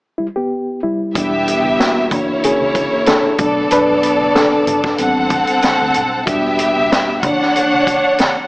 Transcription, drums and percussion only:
1.15 kick, closed hi-hat, muted conga, low conga
1.47 closed hi-hat, muted conga
1.64 high conga
1.80 snare, closed hi-hat
2.11 kick, closed hi-hat, muted conga, high conga, low conga
2.44 closed hi-hat, muted conga
2.75 kick, closed hi-hat, muted conga, high conga
3.06 snare, closed hi-hat, high conga
3.38 kick, closed hi-hat, muted conga, low conga
3.71 closed hi-hat, low conga
4.03 closed hi-hat
4.21 high conga
4.36 snare, closed hi-hat, muted conga
4.67 closed hi-hat, muted conga, high conga, low conga
4.84 kick, snare
4.98 closed hi-hat
5.30 kick, closed hi-hat, high conga
5.47 closed hi-hat
5.62 snare, closed hi-hat, muted conga, high conga
5.94 closed hi-hat, low conga
6.27 kick, closed hi-hat, low conga
6.59 closed hi-hat, muted conga
6.76 high conga
6.92 snare, closed hi-hat
7.23 kick, closed hi-hat, muted conga, high conga, low conga
7.42 snare
7.56 closed hi-hat
7.87 kick, closed hi-hat, muted conga, high conga
8.18 snare, closed hi-hat, muted conga, high conga

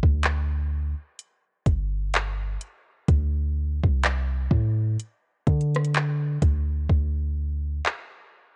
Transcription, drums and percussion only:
0.03 kick
0.23 clap, closed hi-hat
1.19 closed hi-hat
1.66 kick, closed hi-hat
2.13 clap, closed hi-hat
2.61 closed hi-hat
3.09 kick, closed hi-hat
3.84 kick
4.04 clap, closed hi-hat
4.51 kick
5.00 closed hi-hat
5.47 kick, closed hi-hat
5.61 closed hi-hat
5.74 cross-stick, closed hi-hat
5.84 closed hi-hat
5.94 clap, closed hi-hat
6.42 kick, closed hi-hat
6.89 kick
7.86 clap

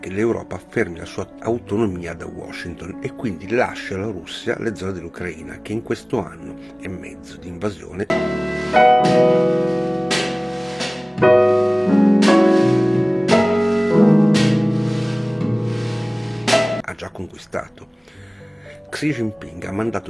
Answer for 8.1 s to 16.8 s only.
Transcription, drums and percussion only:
9.04 brush sweep, snare
10.11 brush sweep, snare, hi-hat pedal
10.80 snare
11.15 brush sweep
12.22 brush sweep, snare, hi-hat pedal
13.28 brush sweep, snare
14.34 brush sweep, snare, hi-hat pedal
15.40 brush sweep
16.48 brush sweep, snare, hi-hat pedal

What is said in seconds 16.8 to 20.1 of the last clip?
ha già conquistato. Xi Jinping ha mandato